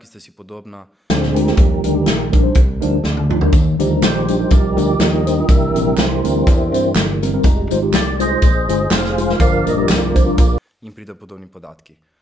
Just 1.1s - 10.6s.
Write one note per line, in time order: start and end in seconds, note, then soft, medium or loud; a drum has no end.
1.10 1.51 D2 medium
1.10 1.32 A#2 medium
1.10 1.54 D3 soft
1.10 1.55 G#3 medium
1.10 1.55 C4 medium
1.10 1.33 D4 medium
1.10 1.37 G#4 medium
1.23 snare soft
1.34 1.43 G#3 medium
1.34 1.56 D4 medium
1.34 1.43 D4 medium
1.34 1.43 F4 medium
1.34 2.29 G4 medium
1.34 1.43 G4 medium
1.34 2.29 A#4 loud
1.34 closed hi-hat medium
1.46 1.58 G#3 medium
1.46 1.58 D4 medium
1.46 1.58 F4 medium
1.46 1.58 G#4 medium
1.46 snare soft
1.56 1.81 D#2 medium
1.56 2.29 D#3 medium
1.56 1.91 F3 soft
1.56 1.91 G3 soft
1.56 1.92 D4 medium
1.56 kick loud
1.56 closed hi-hat medium
1.84 2.04 D2 medium
1.84 1.91 G3 medium
1.84 1.91 D4 medium
1.84 1.91 D#4 medium
1.84 1.91 A#4 medium
1.84 closed hi-hat medium
1.94 2.09 G3 medium
1.94 2.09 D4 medium
1.94 2.09 D#4 medium
1.94 2.09 G4 medium
2.06 2.48 A#1 medium
2.06 snare loud
2.06 closed hi-hat medium
2.32 2.40 G3 medium
2.32 2.40 D4 medium
2.32 2.40 D#4 medium
2.32 2.40 A#4 medium
2.32 kick medium
2.32 closed hi-hat medium
2.43 2.58 G3 medium
2.43 2.58 D4 medium
2.43 2.58 D#4 medium
2.43 2.58 C5 medium
2.55 2.79 C2 medium
2.55 kick loud
2.55 closed hi-hat medium
2.80 3.01 D2 medium
2.80 3.03 F3 soft
2.80 2.95 G3 medium
2.80 3.03 G3 soft
2.80 2.95 D4 medium
2.80 3.03 D4 soft
2.80 2.95 D#4 medium
2.80 2.95 A#4 medium
2.80 closed hi-hat medium
3.04 3.46 D2 medium
3.04 snare soft
3.17 high tom medium
3.29 3.37 G3 medium
3.29 3.37 D4 medium
3.29 3.37 D#4 medium
3.29 3.37 F4 medium
3.29 mid tom medium
3.41 3.56 G3 medium
3.41 3.56 D4 medium
3.41 3.56 D#4 medium
3.41 3.56 A#4 medium
3.41 floor tom medium
3.52 3.76 D#2 medium
3.52 4.25 D#3 medium
3.52 kick loud
3.52 closed hi-hat medium
3.52 tambourine medium
3.79 3.99 D2 medium
3.79 4.99 F3 medium
3.79 3.86 G3 medium
3.79 5.00 G3 soft
3.79 3.87 D4 medium
3.79 3.87 D#4 medium
3.79 5.45 D#4 medium
3.79 3.87 G4 medium
3.79 closed hi-hat medium
3.79 tambourine soft
3.90 4.05 G3 medium
3.90 4.05 D4 medium
3.90 4.05 D#4 medium
3.90 4.05 A#4 medium
4.02 4.44 A#1 medium
4.02 4.50 G4 medium
4.02 4.53 C5 medium
4.02 snare loud
4.02 clap medium
4.02 closed hi-hat medium
4.02 tambourine loud
4.28 4.36 G3 medium
4.28 4.36 D4 medium
4.28 4.36 D#4 medium
4.28 4.36 G4 medium
4.28 closed hi-hat medium
4.28 tambourine medium
4.39 4.54 G3 medium
4.39 4.54 D4 medium
4.39 4.54 D#4 medium
4.39 4.54 A#4 medium
4.50 4.74 C2 loud
4.50 5.00 G4 medium
4.50 5.00 A#4 medium
4.50 5.02 D5 medium
4.50 kick loud
4.50 closed hi-hat medium
4.50 tambourine medium
4.77 4.96 D2 loud
4.77 4.91 G3 medium
4.77 4.91 D4 medium
4.77 4.91 D#4 medium
4.77 4.91 A#4 medium
4.77 closed hi-hat medium
4.77 tambourine medium
4.99 5.41 D#2 medium
4.99 5.24 F3 soft
4.99 5.25 G3 soft
4.99 5.25 D4 soft
4.99 5.46 G4 medium
4.99 5.46 A#4 medium
4.99 5.51 D#5 medium
4.99 snare loud
4.99 clap medium
4.99 closed hi-hat medium
4.99 tambourine medium
5.26 5.33 G3 medium
5.26 5.34 D4 medium
5.26 5.34 D#4 medium
5.26 5.34 C5 medium
5.26 closed hi-hat medium
5.26 tambourine soft
5.37 5.49 G3 medium
5.37 5.49 D4 medium
5.37 5.49 D#4 medium
5.37 5.49 F4 medium
5.48 5.72 C2 medium
5.48 6.20 C3 medium
5.48 7.40 E3 medium
5.48 7.41 A#3 soft
5.48 7.41 D4 medium
5.48 5.98 G4 medium
5.48 6.43 A#4 medium
5.48 5.95 E5 loud
5.48 kick loud
5.48 closed hi-hat medium
5.48 tambourine medium
5.75 5.94 A#1 medium
5.75 5.82 G3 medium
5.75 5.82 C4 medium
5.75 5.82 E4 medium
5.75 5.83 A#4 medium
5.75 closed hi-hat medium
5.75 tambourine soft
5.86 6.00 G3 medium
5.86 6.01 C4 medium
5.86 6.01 E4 medium
5.86 6.01 A#4 medium
5.97 6.20 C2 medium
5.97 6.92 E4 medium
5.97 6.92 G4 medium
5.97 6.92 C5 medium
5.97 snare loud
5.97 clap medium
5.97 closed hi-hat medium
5.97 tambourine loud
6.24 6.43 D2 medium
6.24 6.31 G3 medium
6.24 6.31 C4 medium
6.24 6.31 E4 medium
6.24 6.31 A#4 medium
6.24 closed hi-hat medium
6.24 tambourine medium
6.35 6.49 G3 medium
6.35 6.49 C4 medium
6.35 6.50 E4 medium
6.35 6.50 A#4 medium
6.47 6.70 E2 loud
6.47 kick loud
6.47 closed hi-hat medium
6.47 tambourine medium
6.72 6.91 G2 medium
6.72 6.87 G3 medium
6.72 6.87 C4 medium
6.72 6.87 E4 medium
6.72 6.87 C5 medium
6.72 closed hi-hat medium
6.72 tambourine medium
6.95 7.36 G1 medium
6.95 snare loud
6.95 clap medium
6.95 closed hi-hat medium
6.95 tambourine medium
7.23 7.29 G3 medium
7.23 7.29 C4 medium
7.23 7.29 E4 medium
7.23 7.29 A#4 medium
7.23 closed hi-hat medium
7.23 tambourine soft
7.33 7.44 G3 medium
7.33 7.44 C4 medium
7.33 7.45 E4 medium
7.33 7.45 A#4 medium
7.43 7.67 F1 loud
7.43 7.78 G3 medium
7.43 7.79 G#3 soft
7.43 7.79 D#4 medium
7.43 kick loud
7.43 closed hi-hat medium
7.43 tambourine medium
7.71 7.90 G#1 medium
7.71 7.78 G#3 medium
7.71 7.78 D#4 medium
7.71 7.78 F4 medium
7.71 7.78 C5 medium
7.71 closed hi-hat medium
7.71 tambourine soft
7.82 7.96 G#3 medium
7.82 7.96 D#4 medium
7.82 7.96 F4 medium
7.82 7.96 G4 medium
7.92 8.34 C2 medium
7.92 8.19 D5 medium
7.92 snare loud
7.92 clap loud
7.92 closed hi-hat medium
7.92 tambourine loud
8.19 8.26 G#3 medium
8.19 8.26 D#4 medium
8.19 8.26 F4 medium
8.19 8.90 G#4 medium
8.19 8.27 C5 medium
8.19 8.90 C5 medium
8.19 8.94 D#5 loud
8.19 closed hi-hat medium
8.19 tambourine medium
8.31 8.45 G#3 medium
8.31 8.45 D#4 medium
8.31 8.45 F4 medium
8.31 8.45 C5 medium
8.42 8.65 A#1 medium
8.42 kick loud
8.42 closed hi-hat medium
8.42 tambourine medium
8.69 8.87 G1 medium
8.69 8.82 G#3 medium
8.69 8.82 D#4 medium
8.69 8.82 F4 medium
8.69 8.83 C5 medium
8.69 closed hi-hat medium
8.69 tambourine medium
8.91 9.33 F1 medium
8.91 9.36 G#4 medium
8.91 9.36 C5 medium
8.91 9.40 F5 medium
8.91 snare loud
8.91 clap medium
8.91 closed hi-hat medium
8.91 tambourine medium
9.05 snare soft
9.18 9.24 G#3 medium
9.18 9.25 D#4 medium
9.18 9.24 F4 medium
9.18 9.25 G#4 medium
9.18 closed hi-hat medium
9.18 tambourine soft
9.29 9.40 G#3 medium
9.29 9.40 D#4 medium
9.29 9.40 F4 medium
9.29 9.40 A#4 medium
9.29 snare soft
9.40 9.63 G1 medium
9.40 10.12 G2 medium
9.40 10.58 F3 medium
9.40 10.58 A#3 soft
9.40 10.58 D4 medium
9.40 9.90 A#4 medium
9.40 9.89 D5 medium
9.40 9.65 F5 loud
9.40 kick loud
9.40 closed hi-hat medium
9.40 tambourine medium
9.66 9.86 A#1 medium
9.66 9.73 G3 medium
9.66 9.73 D4 medium
9.66 9.73 F4 medium
9.66 9.73 A#4 medium
9.66 9.90 D#5 medium
9.66 closed hi-hat medium
9.66 tambourine medium
9.76 9.91 G3 medium
9.76 9.91 D4 medium
9.76 9.91 F4 medium
9.76 9.91 G4 medium
9.89 10.31 C2 medium
9.89 10.58 F4 medium
9.89 10.58 A#4 soft
9.89 10.58 D5 medium
9.89 snare loud
9.89 clap loud
9.89 closed hi-hat medium
9.89 tambourine loud
10.15 10.22 G3 medium
10.15 10.22 D4 medium
10.15 10.22 F4 medium
10.15 10.22 C5 medium
10.15 kick medium
10.15 closed hi-hat medium
10.15 tambourine soft
10.26 10.40 G3 medium
10.26 10.40 D4 medium
10.26 10.40 F4 medium
10.26 10.40 A#4 medium
10.38 10.58 A#1 medium
10.38 kick loud
10.38 closed hi-hat medium
10.38 tambourine medium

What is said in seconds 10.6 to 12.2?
in pridejo podobni podatki.